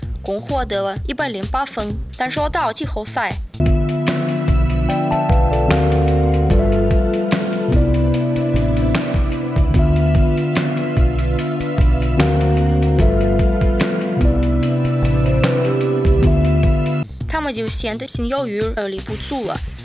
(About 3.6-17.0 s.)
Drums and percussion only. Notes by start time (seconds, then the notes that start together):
3.66 kick, closed hi-hat
3.89 closed hi-hat
4.07 finger snap, snare, closed hi-hat
4.29 closed hi-hat
4.48 kick, closed hi-hat
4.70 closed hi-hat
4.90 closed hi-hat
5.12 closed hi-hat
5.29 kick, closed hi-hat
5.53 closed hi-hat
5.71 finger snap, snare, closed hi-hat
5.92 closed hi-hat
6.08 closed hi-hat
6.34 closed hi-hat
6.50 kick, closed hi-hat
6.72 closed hi-hat
6.91 kick, closed hi-hat
7.14 closed hi-hat
7.31 finger snap, snare, closed hi-hat
7.53 closed hi-hat
7.72 kick, closed hi-hat
7.94 closed hi-hat
8.14 closed hi-hat
8.36 closed hi-hat
8.56 closed hi-hat
8.77 closed hi-hat
8.95 finger snap, snare, closed hi-hat
9.14 kick, closed hi-hat
9.32 closed hi-hat
9.56 kick, closed hi-hat
9.74 kick, closed hi-hat
9.96 closed hi-hat
10.15 kick, closed hi-hat
10.38 closed hi-hat
10.55 finger snap, snare, closed hi-hat
10.77 closed hi-hat
10.97 kick, closed hi-hat
11.19 closed hi-hat
11.39 closed hi-hat
11.61 closed hi-hat
11.78 kick, closed hi-hat
12.02 closed hi-hat
12.20 finger snap, snare, closed hi-hat
12.41 closed hi-hat
12.57 closed hi-hat
12.82 closed hi-hat
12.99 kick, closed hi-hat
13.21 closed hi-hat
13.39 kick, closed hi-hat
13.61 kick, closed hi-hat
13.80 finger snap, snare, closed hi-hat
14.01 closed hi-hat
14.21 kick, closed hi-hat
14.43 closed hi-hat
14.63 closed hi-hat
14.85 closed hi-hat
15.05 closed hi-hat
15.26 closed hi-hat
15.44 finger snap, snare, closed hi-hat
15.65 closed hi-hat
15.81 closed hi-hat
16.05 kick, closed hi-hat
16.23 kick, closed hi-hat
16.45 closed hi-hat
16.63 kick, closed hi-hat
16.86 closed hi-hat